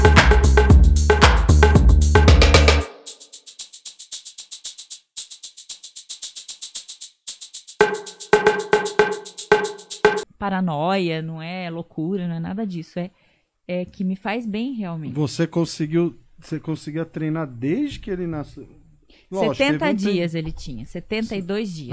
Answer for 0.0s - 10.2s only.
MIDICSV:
0, 0, Header, 1, 3, 480
1, 0, Start_track
1, 0, Tempo, 526316
1, 637, Time_signature, 4, 2, 24, 8
1, 9332, End_track
2, 0, Start_track
2, 0, Title_t, "Log drum bass"
2, 0, Program_c, 0, 39
2, 43, Note_on_c, 0, 38, 93
2, 152, Note_off_c, 0, 38, 0
2, 157, Note_on_c, 0, 36, 100
2, 390, Note_off_c, 0, 36, 0
2, 399, Note_on_c, 0, 36, 89
2, 631, Note_off_c, 0, 36, 0
2, 638, Note_on_c, 0, 38, 103
2, 1322, Note_off_c, 0, 38, 0
2, 1358, Note_on_c, 0, 38, 110
2, 1590, Note_off_c, 0, 38, 0
2, 1599, Note_on_c, 0, 36, 99
2, 1719, Note_off_c, 0, 36, 0
2, 1723, Note_on_c, 0, 38, 88
2, 1955, Note_off_c, 0, 38, 0
2, 1961, Note_on_c, 0, 38, 92
2, 2073, Note_off_c, 0, 38, 0
2, 2077, Note_on_c, 0, 38, 100
2, 2310, Note_off_c, 0, 38, 0
2, 2318, Note_on_c, 0, 38, 97
2, 2550, Note_off_c, 0, 38, 0
2, 9332, End_track
3, 0, Start_track
3, 0, Title_t, "Drums"
3, 43, Note_on_c, 9, 37, 98
3, 43, Note_on_c, 9, 82, 64
3, 134, Note_off_c, 9, 82, 0
3, 135, Note_off_c, 9, 37, 0
3, 157, Note_on_c, 9, 36, 96
3, 157, Note_on_c, 9, 39, 87
3, 160, Note_on_c, 9, 82, 77
3, 248, Note_off_c, 9, 36, 0
3, 248, Note_off_c, 9, 39, 0
3, 251, Note_off_c, 9, 82, 0
3, 282, Note_on_c, 9, 82, 64
3, 284, Note_on_c, 9, 37, 82
3, 373, Note_off_c, 9, 82, 0
3, 375, Note_off_c, 9, 37, 0
3, 400, Note_on_c, 9, 46, 60
3, 400, Note_on_c, 9, 82, 101
3, 491, Note_off_c, 9, 46, 0
3, 491, Note_off_c, 9, 82, 0
3, 523, Note_on_c, 9, 37, 91
3, 524, Note_on_c, 9, 82, 56
3, 614, Note_off_c, 9, 37, 0
3, 615, Note_off_c, 9, 82, 0
3, 638, Note_on_c, 9, 36, 122
3, 638, Note_on_c, 9, 82, 76
3, 730, Note_off_c, 9, 36, 0
3, 730, Note_off_c, 9, 82, 0
3, 764, Note_on_c, 9, 82, 50
3, 855, Note_off_c, 9, 82, 0
3, 878, Note_on_c, 9, 46, 56
3, 878, Note_on_c, 9, 82, 92
3, 970, Note_off_c, 9, 46, 0
3, 970, Note_off_c, 9, 82, 0
3, 1001, Note_on_c, 9, 37, 93
3, 1004, Note_on_c, 9, 82, 52
3, 1092, Note_off_c, 9, 37, 0
3, 1095, Note_off_c, 9, 82, 0
3, 1118, Note_on_c, 9, 39, 95
3, 1119, Note_on_c, 9, 36, 88
3, 1119, Note_on_c, 9, 82, 77
3, 1209, Note_off_c, 9, 39, 0
3, 1210, Note_off_c, 9, 36, 0
3, 1210, Note_off_c, 9, 82, 0
3, 1246, Note_on_c, 9, 82, 48
3, 1337, Note_off_c, 9, 82, 0
3, 1359, Note_on_c, 9, 46, 53
3, 1359, Note_on_c, 9, 82, 90
3, 1450, Note_off_c, 9, 46, 0
3, 1450, Note_off_c, 9, 82, 0
3, 1483, Note_on_c, 9, 37, 98
3, 1484, Note_on_c, 9, 82, 65
3, 1575, Note_off_c, 9, 37, 0
3, 1575, Note_off_c, 9, 82, 0
3, 1599, Note_on_c, 9, 36, 119
3, 1599, Note_on_c, 9, 82, 73
3, 1690, Note_off_c, 9, 36, 0
3, 1691, Note_off_c, 9, 82, 0
3, 1724, Note_on_c, 9, 82, 66
3, 1815, Note_off_c, 9, 82, 0
3, 1839, Note_on_c, 9, 46, 54
3, 1839, Note_on_c, 9, 82, 96
3, 1931, Note_off_c, 9, 46, 0
3, 1931, Note_off_c, 9, 82, 0
3, 1962, Note_on_c, 9, 82, 62
3, 1963, Note_on_c, 9, 37, 97
3, 2054, Note_off_c, 9, 37, 0
3, 2054, Note_off_c, 9, 82, 0
3, 2078, Note_on_c, 9, 36, 97
3, 2079, Note_on_c, 9, 38, 60
3, 2080, Note_on_c, 9, 82, 75
3, 2169, Note_off_c, 9, 36, 0
3, 2170, Note_off_c, 9, 38, 0
3, 2171, Note_off_c, 9, 82, 0
3, 2202, Note_on_c, 9, 82, 63
3, 2204, Note_on_c, 9, 38, 65
3, 2293, Note_off_c, 9, 82, 0
3, 2295, Note_off_c, 9, 38, 0
3, 2318, Note_on_c, 9, 38, 99
3, 2320, Note_on_c, 9, 46, 59
3, 2320, Note_on_c, 9, 82, 96
3, 2410, Note_off_c, 9, 38, 0
3, 2411, Note_off_c, 9, 46, 0
3, 2411, Note_off_c, 9, 82, 0
3, 2444, Note_on_c, 9, 38, 95
3, 2444, Note_on_c, 9, 82, 55
3, 2535, Note_off_c, 9, 38, 0
3, 2535, Note_off_c, 9, 82, 0
3, 2559, Note_on_c, 9, 82, 66
3, 2650, Note_off_c, 9, 82, 0
3, 2798, Note_on_c, 9, 82, 85
3, 2890, Note_off_c, 9, 82, 0
3, 2924, Note_on_c, 9, 82, 46
3, 3015, Note_off_c, 9, 82, 0
3, 3038, Note_on_c, 9, 82, 72
3, 3129, Note_off_c, 9, 82, 0
3, 3165, Note_on_c, 9, 82, 45
3, 3256, Note_off_c, 9, 82, 0
3, 3279, Note_on_c, 9, 82, 80
3, 3370, Note_off_c, 9, 82, 0
3, 3404, Note_on_c, 9, 82, 59
3, 3495, Note_off_c, 9, 82, 0
3, 3519, Note_on_c, 9, 82, 70
3, 3610, Note_off_c, 9, 82, 0
3, 3643, Note_on_c, 9, 82, 62
3, 3735, Note_off_c, 9, 82, 0
3, 3759, Note_on_c, 9, 82, 88
3, 3850, Note_off_c, 9, 82, 0
3, 3882, Note_on_c, 9, 82, 55
3, 3973, Note_off_c, 9, 82, 0
3, 3999, Note_on_c, 9, 82, 69
3, 4090, Note_off_c, 9, 82, 0
3, 4121, Note_on_c, 9, 82, 62
3, 4213, Note_off_c, 9, 82, 0
3, 4240, Note_on_c, 9, 82, 90
3, 4331, Note_off_c, 9, 82, 0
3, 4363, Note_on_c, 9, 82, 51
3, 4454, Note_off_c, 9, 82, 0
3, 4477, Note_on_c, 9, 82, 72
3, 4568, Note_off_c, 9, 82, 0
3, 4717, Note_on_c, 9, 82, 87
3, 4809, Note_off_c, 9, 82, 0
3, 4843, Note_on_c, 9, 82, 48
3, 4934, Note_off_c, 9, 82, 0
3, 4957, Note_on_c, 9, 82, 74
3, 5048, Note_off_c, 9, 82, 0
3, 5084, Note_on_c, 9, 82, 46
3, 5175, Note_off_c, 9, 82, 0
3, 5197, Note_on_c, 9, 82, 81
3, 5288, Note_off_c, 9, 82, 0
3, 5323, Note_on_c, 9, 82, 59
3, 5414, Note_off_c, 9, 82, 0
3, 5438, Note_on_c, 9, 82, 70
3, 5529, Note_off_c, 9, 82, 0
3, 5562, Note_on_c, 9, 82, 65
3, 5653, Note_off_c, 9, 82, 0
3, 5678, Note_on_c, 9, 82, 87
3, 5769, Note_off_c, 9, 82, 0
3, 5801, Note_on_c, 9, 82, 56
3, 5892, Note_off_c, 9, 82, 0
3, 5918, Note_on_c, 9, 82, 75
3, 6009, Note_off_c, 9, 82, 0
3, 6039, Note_on_c, 9, 82, 62
3, 6131, Note_off_c, 9, 82, 0
3, 6157, Note_on_c, 9, 82, 92
3, 6249, Note_off_c, 9, 82, 0
3, 6281, Note_on_c, 9, 82, 49
3, 6373, Note_off_c, 9, 82, 0
3, 6396, Note_on_c, 9, 82, 68
3, 6487, Note_off_c, 9, 82, 0
3, 6637, Note_on_c, 9, 82, 85
3, 6728, Note_off_c, 9, 82, 0
3, 6762, Note_on_c, 9, 82, 48
3, 6854, Note_off_c, 9, 82, 0
3, 6877, Note_on_c, 9, 82, 71
3, 6968, Note_off_c, 9, 82, 0
3, 7004, Note_on_c, 9, 82, 46
3, 7095, Note_off_c, 9, 82, 0
3, 7117, Note_on_c, 9, 82, 82
3, 7120, Note_on_c, 9, 37, 91
3, 7209, Note_off_c, 9, 82, 0
3, 7211, Note_off_c, 9, 37, 0
3, 7243, Note_on_c, 9, 82, 62
3, 7334, Note_off_c, 9, 82, 0
3, 7358, Note_on_c, 9, 82, 67
3, 7449, Note_off_c, 9, 82, 0
3, 7482, Note_on_c, 9, 82, 63
3, 7573, Note_off_c, 9, 82, 0
3, 7598, Note_on_c, 9, 37, 95
3, 7598, Note_on_c, 9, 82, 86
3, 7689, Note_off_c, 9, 37, 0
3, 7689, Note_off_c, 9, 82, 0
3, 7721, Note_on_c, 9, 37, 91
3, 7721, Note_on_c, 9, 82, 60
3, 7812, Note_off_c, 9, 37, 0
3, 7812, Note_off_c, 9, 82, 0
3, 7838, Note_on_c, 9, 82, 73
3, 7929, Note_off_c, 9, 82, 0
3, 7960, Note_on_c, 9, 82, 59
3, 7962, Note_on_c, 9, 37, 75
3, 8051, Note_off_c, 9, 82, 0
3, 8053, Note_off_c, 9, 37, 0
3, 8078, Note_on_c, 9, 82, 93
3, 8169, Note_off_c, 9, 82, 0
3, 8201, Note_on_c, 9, 37, 88
3, 8202, Note_on_c, 9, 82, 52
3, 8292, Note_off_c, 9, 37, 0
3, 8293, Note_off_c, 9, 82, 0
3, 8317, Note_on_c, 9, 82, 67
3, 8408, Note_off_c, 9, 82, 0
3, 8442, Note_on_c, 9, 82, 51
3, 8533, Note_off_c, 9, 82, 0
3, 8556, Note_on_c, 9, 82, 87
3, 8648, Note_off_c, 9, 82, 0
3, 8679, Note_on_c, 9, 37, 91
3, 8681, Note_on_c, 9, 82, 48
3, 8770, Note_off_c, 9, 37, 0
3, 8773, Note_off_c, 9, 82, 0
3, 8796, Note_on_c, 9, 82, 73
3, 8888, Note_off_c, 9, 82, 0
3, 8923, Note_on_c, 9, 82, 45
3, 9014, Note_off_c, 9, 82, 0
3, 9037, Note_on_c, 9, 82, 85
3, 9128, Note_off_c, 9, 82, 0
3, 9162, Note_on_c, 9, 37, 94
3, 9163, Note_on_c, 9, 82, 60
3, 9254, Note_off_c, 9, 37, 0
3, 9254, Note_off_c, 9, 82, 0
3, 9277, Note_on_c, 9, 82, 71
3, 9332, Note_off_c, 9, 82, 0
3, 9332, End_track
0, 0, End_of_file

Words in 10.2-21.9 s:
paranoia, não é loucura, não é nada disso. É, é que me faz bem realmente. Você conseguiu. Você conseguia treinar desde que ele nasceu. Lógico, 70 teve um tempo- dias ele tinha, 72 dias.